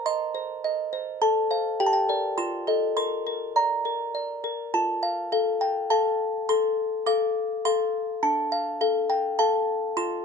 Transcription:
0.00 1.17 A#4 medium
0.00 0.23 C5 soft
0.06 0.52 D#5 soft
0.06 1.18 C6 medium
0.35 0.81 C5 soft
0.64 1.10 D#5 soft
0.93 1.22 C5 soft
1.22 1.78 A4 medium
1.22 1.77 A5 medium
1.51 1.77 C5 soft
1.51 1.77 F5 soft
1.80 2.36 G4 medium
1.80 1.87 G5 medium
1.86 1.93 A5 medium
1.93 2.36 G5 medium
2.09 2.35 A#4 soft
2.09 2.35 D5 soft
2.38 2.95 F4 medium
2.38 2.94 C6 medium
2.67 2.94 A4 soft
2.67 2.94 D#5 soft
2.97 3.25 A#4 medium
2.97 3.53 C6 medium
3.27 3.73 A#4 soft
3.56 4.03 D5 soft
3.56 4.12 A#5 medium
3.85 4.32 A#4 soft
4.15 4.62 D5 soft
4.44 4.73 A#4 soft
4.74 5.30 F4 soft
4.74 5.02 A5 medium
5.03 5.31 F5 medium
5.32 5.86 A4 soft
5.32 5.86 F5 soft
5.61 5.89 G5 medium
5.90 6.44 A4 soft
5.90 6.45 F5 soft
5.90 6.46 A5 medium
6.49 7.05 A4 medium
6.49 7.05 C6 medium
7.06 7.61 A4 soft
7.06 7.61 F5 soft
7.06 7.62 D6 medium
7.65 8.19 A4 soft
7.65 8.19 F5 soft
7.65 8.21 C6 medium
8.23 8.79 D4 medium
8.23 8.51 A5 medium
8.52 8.80 F5 medium
8.81 9.35 A4 soft
8.81 9.35 F5 medium
9.10 9.38 G5 medium
9.39 9.93 A4 soft
9.39 9.93 F5 medium
9.39 9.95 A5 medium
9.97 10.25 F4 medium
9.97 10.25 C6 medium

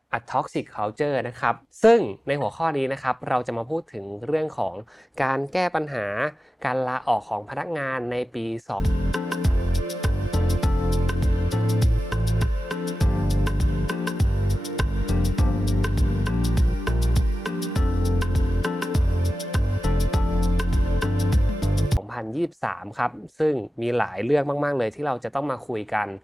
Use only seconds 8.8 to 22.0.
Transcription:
8.80 9.11 F1 loud
8.80 9.08 F3 medium
8.80 12.97 F3 medium
8.80 9.08 C4 medium
8.80 9.08 D4 medium
8.80 17.72 F4 medium
8.80 9.08 A4 loud
8.80 15.34 A4 medium
8.80 12.97 C5 medium
8.80 12.97 D5 medium
8.85 kick medium
8.85 shaker medium
9.14 9.42 F3 medium
9.14 9.42 C4 medium
9.14 9.42 D4 medium
9.14 9.42 A4 medium
9.14 cross-stick medium
9.14 shaker soft
9.32 cross-stick medium
9.32 shaker medium
9.45 9.80 F1 loud
9.45 kick loud
9.45 shaker medium
9.75 shaker soft
9.90 shaker medium
10.04 10.27 G1 medium
10.04 kick medium
10.04 cross-stick medium
10.04 shaker medium
10.33 10.56 F1 loud
10.33 10.52 F3 medium
10.33 10.52 C4 medium
10.33 10.52 D4 medium
10.33 10.53 A4 medium
10.33 shaker soft
10.50 shaker medium
10.63 11.48 F1 loud
10.63 11.46 F3 medium
10.63 11.46 C4 medium
10.63 11.46 D4 medium
10.63 11.46 A4 loud
10.63 kick loud
10.63 shaker medium
10.92 shaker medium
11.09 cross-stick loud
11.09 shaker medium
11.22 kick medium
11.22 shaker medium
11.51 11.98 A1 medium
11.51 11.80 F3 medium
11.51 11.80 C4 medium
11.51 11.80 D4 medium
11.51 11.80 A4 medium
11.51 shaker soft
11.69 shaker medium
11.82 kick loud
11.82 shaker medium
12.12 12.47 A1 loud
12.12 cross-stick medium
12.12 shaker soft
12.27 shaker medium
12.41 kick medium
12.41 cross-stick medium
12.41 shaker medium
12.71 12.90 F3 medium
12.71 12.90 C4 medium
12.71 12.90 D4 medium
12.71 12.90 A4 medium
12.71 cross-stick loud
12.71 shaker soft
12.88 shaker medium
13.01 13.86 G1 loud
13.01 13.83 F3 medium
13.01 17.72 G3 medium
13.01 13.83 A#3 medium
13.01 17.72 D4 medium
13.01 13.83 D4 medium
13.01 13.84 G4 medium
13.01 17.72 A#4 medium
13.01 kick loud
13.01 shaker medium
13.30 shaker medium
13.47 cross-stick loud
13.47 shaker medium
13.60 kick medium
13.60 shaker medium
13.89 14.17 F3 medium
13.89 14.17 A#3 medium
13.89 14.18 D4 medium
13.89 14.18 G4 medium
13.89 cross-stick medium
13.89 shaker soft
14.07 cross-stick medium
14.07 shaker medium
14.20 14.55 G1 loud
14.20 kick loud
14.20 shaker medium
14.50 shaker soft
14.65 shaker medium
14.79 15.02 G1 loud
14.79 kick medium
14.79 cross-stick loud
14.79 shaker medium
15.08 15.32 F1 medium
15.08 15.28 F3 medium
15.08 15.28 A#3 medium
15.08 15.28 D4 medium
15.08 15.28 G4 medium
15.08 shaker soft
15.25 shaker medium
15.38 16.29 G1 loud
15.38 16.21 F3 medium
15.38 16.21 A#3 medium
15.38 16.21 D4 medium
15.38 17.74 G4 medium
15.38 16.21 G4 medium
15.38 kick loud
15.38 shaker medium
15.67 shaker medium
15.84 cross-stick loud
15.84 shaker medium
15.97 kick loud
15.97 shaker medium
16.26 16.73 A#1 medium
16.26 16.55 F3 medium
16.26 16.55 A#3 medium
16.26 16.55 D4 medium
16.26 16.55 G4 medium
16.26 cross-stick medium
16.26 shaker soft
16.44 shaker medium
16.57 kick loud
16.57 shaker medium
16.87 17.22 A#1 medium
16.87 cross-stick medium
16.87 shaker soft
17.02 shaker medium
17.16 kick medium
17.16 shaker medium
17.46 17.65 F3 medium
17.46 17.65 A#3 medium
17.46 17.65 D4 medium
17.46 17.65 G4 medium
17.46 cross-stick loud
17.46 shaker soft
17.62 shaker medium
17.75 18.61 F1 loud
17.75 21.97 F3 medium
17.75 18.59 F3 medium
17.75 18.59 C4 medium
17.75 18.59 D4 medium
17.75 21.97 F4 medium
17.75 21.97 A4 medium
17.75 18.59 A4 loud
17.75 21.97 C5 medium
17.75 21.97 D5 medium
17.75 kick loud
17.75 shaker medium
18.05 shaker medium
18.22 cross-stick loud
18.22 shaker medium
18.35 kick medium
18.35 shaker medium
18.64 18.92 F3 medium
18.64 18.92 C4 medium
18.64 18.93 D4 medium
18.64 18.93 A4 medium
18.64 cross-stick medium
18.64 shaker soft
18.82 cross-stick medium
18.82 shaker medium
18.95 19.30 F1 loud
18.95 kick loud
18.95 shaker medium
19.25 shaker soft
19.40 shaker medium
19.54 19.77 G1 loud
19.54 kick medium
19.54 cross-stick medium
19.54 shaker medium
19.84 20.07 F1 medium
19.84 20.03 F3 medium
19.84 20.03 C4 medium
19.84 20.03 D4 medium
19.84 20.03 A4 medium
19.84 shaker soft
20.00 shaker medium
20.13 20.99 F1 loud
20.13 20.96 F3 medium
20.13 20.96 C4 medium
20.13 20.96 D4 medium
20.13 20.96 A4 loud
20.13 kick loud
20.13 shaker medium
20.43 shaker medium
20.59 cross-stick loud
20.59 shaker medium
20.73 kick loud
20.73 shaker medium
21.02 21.48 G1 medium
21.02 21.30 F3 medium
21.02 21.30 C4 medium
21.02 21.30 D4 medium
21.02 21.30 A4 medium
21.02 cross-stick medium
21.02 shaker soft
21.20 shaker medium
21.32 kick loud
21.32 high tom medium
21.32 shaker medium
21.49 high tom medium
21.62 21.85 G1 loud
21.62 mid tom medium
21.62 shaker soft
21.78 mid tom medium
21.78 shaker medium
21.91 21.97 F1 loud
21.91 kick medium
21.91 mid tom medium
21.91 shaker medium

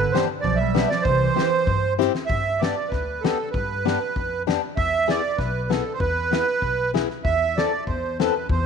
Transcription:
0.00 0.13 D3 loud
0.00 0.14 B4 loud
0.12 0.28 E3 medium
0.12 0.27 B3 medium
0.12 0.28 D4 medium
0.12 0.28 G4 medium
0.12 0.25 C5 medium
0.12 snare medium
0.12 hi-hat pedal soft
0.41 0.84 B1 loud
0.41 0.58 F3 medium
0.41 0.59 D5 medium
0.41 kick medium
0.56 0.89 E5 medium
0.60 0.88 G3 medium
0.75 0.88 B3 medium
0.75 0.88 D4 medium
0.75 0.88 G4 medium
0.75 snare medium
0.75 hi-hat pedal soft
0.88 1.03 F3 medium
0.88 1.04 D5 loud
0.88 snare medium
1.02 1.26 C2 loud
1.02 1.94 E3 medium
1.02 1.94 C5 loud
1.02 kick medium
1.36 1.49 C4 medium
1.36 1.49 E4 medium
1.36 1.50 G4 medium
1.36 snare medium
1.36 hi-hat pedal soft
1.67 2.07 G2 loud
1.67 kick medium
1.99 2.12 C4 medium
1.99 2.12 E4 medium
1.99 2.12 G4 medium
1.99 snare soft
1.99 hi-hat pedal medium
2.15 snare medium
2.26 2.70 G2 medium
2.26 2.61 E5 loud
2.26 kick medium
2.59 2.75 B3 medium
2.59 2.75 D4 medium
2.59 2.75 G4 medium
2.59 2.90 D5 medium
2.59 snare medium
2.88 3.32 D2 medium
2.88 3.23 B4 medium
2.88 kick medium
2.88 snare soft
3.21 3.37 B3 medium
3.21 3.37 D4 medium
3.21 3.49 A4 medium
3.21 snare medium
3.25 3.37 G4 medium
3.51 3.94 G2 medium
3.51 4.42 B4 medium
3.51 kick medium
3.85 3.99 B3 medium
3.85 3.99 D4 medium
3.85 3.99 G4 medium
3.85 snare medium
4.16 4.56 F2 medium
4.16 kick medium
4.47 4.60 B3 medium
4.47 4.60 D4 medium
4.47 4.60 G4 medium
4.47 snare medium
4.76 5.17 E2 loud
4.76 5.10 E5 loud
4.76 kick medium
5.08 5.21 B3 medium
5.08 5.21 E4 medium
5.08 5.21 G#4 medium
5.08 5.39 D5 loud
5.08 snare medium
5.38 5.78 B1 loud
5.38 5.71 B4 medium
5.38 kick medium
5.38 snare soft
5.69 5.83 B3 medium
5.69 5.83 E4 medium
5.69 5.83 G#4 medium
5.69 5.93 A4 medium
5.69 snare medium
5.93 5.99 C5 medium
6.00 6.41 E2 medium
6.00 6.91 B4 loud
6.00 kick medium
6.31 6.45 B3 medium
6.31 6.46 E4 soft
6.31 6.46 G#4 medium
6.31 snare medium
6.62 7.03 B1 medium
6.62 kick medium
6.94 7.08 B3 medium
6.94 7.08 E4 medium
6.94 7.08 G#4 medium
6.94 snare medium
7.10 snare soft
7.24 7.65 E2 medium
7.24 7.58 E5 loud
7.24 kick medium
7.57 7.71 C4 medium
7.57 7.71 E4 medium
7.57 7.71 A4 medium
7.57 7.84 D5 medium
7.57 snare medium
7.87 8.28 E2 medium
7.87 8.17 C5 medium
7.87 kick medium
8.20 8.33 C4 medium
8.20 8.33 E4 soft
8.20 8.33 A4 medium
8.20 8.47 B4 medium
8.20 snare medium
8.49 8.65 E2 loud
8.49 8.65 C5 medium
8.49 kick medium

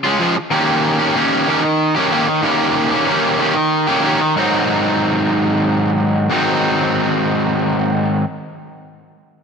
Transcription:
0.03 0.19 G#3 medium
0.03 0.21 C#4 medium
0.03 0.21 F4 medium
0.19 0.36 F3 medium
0.19 0.35 G#3 medium
0.19 0.36 C#4 medium
0.19 0.35 F4 loud
0.36 muted overdriven electric guitar stroke soft
0.51 1.14 D#3 medium
0.51 1.01 A#3 medium
0.51 1.00 C#4 medium
0.51 0.98 G4 loud
0.99 1.15 A#3 medium
0.99 1.16 C#4 medium
0.99 1.17 G4 medium
1.15 1.46 D#3 loud
1.15 1.47 A#3 loud
1.15 1.48 C#4 loud
1.15 1.49 G4 loud
1.47 1.95 D#3 medium
1.47 1.63 A#3 medium
1.47 1.62 C#4 medium
1.47 1.62 G4 medium
1.63 muted overdriven electric guitar stroke medium
1.95 2.11 A#3 medium
1.95 2.12 C#4 medium
1.95 2.12 G4 medium
2.11 2.42 D#3 medium
2.11 2.28 A#3 medium
2.11 2.27 C#4 medium
2.11 2.27 G4 medium
2.28 muted overdriven electric guitar stroke medium
2.43 3.06 D#3 loud
2.43 2.93 A#3 loud
2.43 2.91 C#4 loud
2.43 2.90 G4 loud
2.91 3.08 A#3 medium
2.91 3.08 C#4 medium
2.91 3.09 G4 medium
3.08 3.38 D#3 loud
3.08 3.39 A#3 loud
3.08 3.40 C#4 loud
3.08 3.41 G4 loud
3.39 3.88 D#3 medium
3.39 3.55 A#3 medium
3.39 3.55 C#4 medium
3.39 3.54 G4 medium
3.56 muted overdriven electric guitar stroke medium
3.87 4.04 A#3 medium
3.87 4.05 C#4 medium
3.87 4.06 G4 medium
4.04 4.34 D#3 medium
4.04 4.20 A#3 medium
4.04 4.20 C#4 medium
4.04 4.20 G4 medium
4.21 muted overdriven electric guitar stroke medium
4.36 6.28 G#2 medium
4.36 6.29 D#3 soft
4.36 6.31 F#3 medium
4.36 6.30 C4 medium
4.36 6.30 D#4 medium
6.30 8.23 G#2 medium
6.30 8.24 D#3 soft
6.30 8.24 F#3 soft
6.30 8.24 C4 medium
6.30 8.25 D#4 medium

